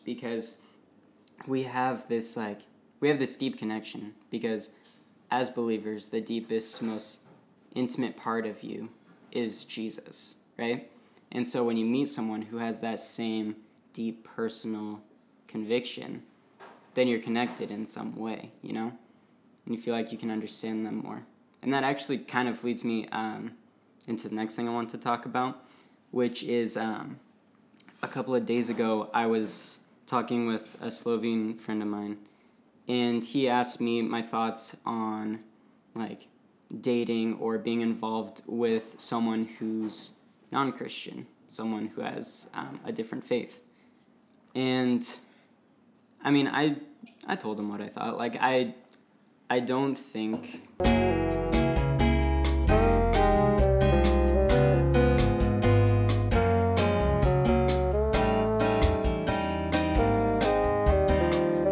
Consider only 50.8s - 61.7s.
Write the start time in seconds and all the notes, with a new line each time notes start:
Already playing: F#3
50.84 F#1 F#3 A#3 E4 G#4, kick, cross-stick, closed hi-hat
51.07 E3, closed hi-hat
51.30 closed hi-hat
51.52 C#2 A#3 E4 G#4, kick, cross-stick
51.76 C#2 C#3, kick, closed hi-hat
51.99 C#2 A#3 E4 G#4, closed hi-hat
52.22 closed hi-hat
52.45 cross-stick, closed hi-hat
52.67 F1 F3 G#3 A#3 D#4 G4, kick, closed hi-hat
52.91 closed hi-hat
53.13 G#3 D#4 G4, cross-stick, closed hi-hat
53.36 C2, closed hi-hat
53.58 C2 C3 G3, kick, closed hi-hat
53.81 C2 G#3 D#4 G4, closed hi-hat
53.92 F3
54.04 cross-stick, closed hi-hat
54.27 closed hi-hat
54.36 G3
54.49 C#2 C#3 G#3 B3 F4, kick, cross-stick, closed hi-hat
54.72 F3, closed hi-hat
54.94 G#3 B3 F4, closed hi-hat
55.18 G#1, cross-stick, closed hi-hat
55.40 G#1 G#2, kick, closed hi-hat
55.62 G#1 G#3 B3 F4, closed hi-hat
55.87 closed hi-hat
56.09 cross-stick, closed hi-hat
56.31 F#2 F3 A#3 C#4, kick, closed hi-hat
56.55 closed hi-hat
56.77 F3 G#3 A#3 C#4, cross-stick, closed hi-hat
57.00 C#2, closed hi-hat
57.22 C#2 C#3 F#3, kick, closed hi-hat
57.45 C#2 F#3 A#3 C#4, closed hi-hat
57.68 cross-stick, closed hi-hat
57.91 A3, closed hi-hat
58.13 A1 A2 G3 C#4 D#4, kick, cross-stick, closed hi-hat
58.37 closed hi-hat
58.59 G3 C#4 D#4, closed hi-hat
58.82 E2, kick, cross-stick
59.04 E2 E3, kick, closed hi-hat
59.27 E2 G3 C#4 D#4, closed hi-hat
59.50 closed hi-hat
59.72 G3 C4 D#4, cross-stick, closed hi-hat
59.95 G#1 G#2 A#3, kick, closed hi-hat
60.19 closed hi-hat
60.41 C4 D#4, cross-stick, closed hi-hat
60.45 G#3
60.64 D#2, closed hi-hat
60.86 D#2 D#3, kick, closed hi-hat
60.91 G3
61.08 D#2 G3 C4 D#4, closed hi-hat
61.20 F3
61.32 cross-stick, closed hi-hat
61.54 closed hi-hat
61.65 G3